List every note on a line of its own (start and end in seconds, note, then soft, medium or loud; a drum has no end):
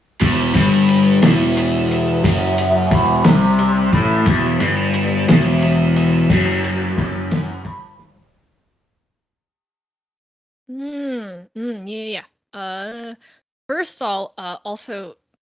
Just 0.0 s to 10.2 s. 0.21 0.53 E1 medium
0.21 0.54 E2 loud
0.21 kick loud
0.21 ride loud
0.55 1.19 G1 loud
0.55 1.22 G2 loud
0.55 kick loud
0.55 ride medium
0.89 ride medium
1.22 2.20 E1 medium
1.22 2.23 E2 loud
1.22 snare loud
1.22 ride loud
1.57 ride medium
1.91 ride medium
2.24 2.88 F#1 medium
2.24 2.91 F#2 loud
2.24 kick loud
2.24 ride loud
2.58 ride medium
2.91 3.23 E1 medium
2.91 3.24 E2 loud
2.91 kick loud
2.91 ride medium
3.24 3.89 C2 medium
3.24 3.92 C3 loud
3.24 snare loud
3.24 ride medium
3.59 ride medium
3.93 4.24 A1 loud
3.93 4.26 A2 loud
3.93 kick loud
3.93 ride medium
4.26 4.58 E1 medium
4.26 4.60 E2 loud
4.26 kick loud
4.26 ride medium
4.60 5.24 G1 medium
4.60 5.27 G2 loud
4.60 ride medium
4.94 ride medium
5.28 6.26 E1 medium
5.28 6.31 E2 loud
5.28 snare loud
5.28 ride medium
5.62 ride medium
5.96 ride medium
6.30 6.93 F#1 medium
6.30 6.96 F#2 loud
6.30 kick loud
6.30 ride loud
6.64 ride medium
6.97 7.61 F#1 medium
6.97 7.64 F#2 loud
6.97 kick loud
6.97 ride medium
7.31 snare loud
7.31 ride medium
7.64 8.28 G1 medium
7.64 8.31 G2 loud
7.64 kick loud
7.64 ride medium
7.99 snare medium
8.16 floor tom medium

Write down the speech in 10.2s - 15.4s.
Mm, mm, yeah, yeah. Uh, first all, uh, also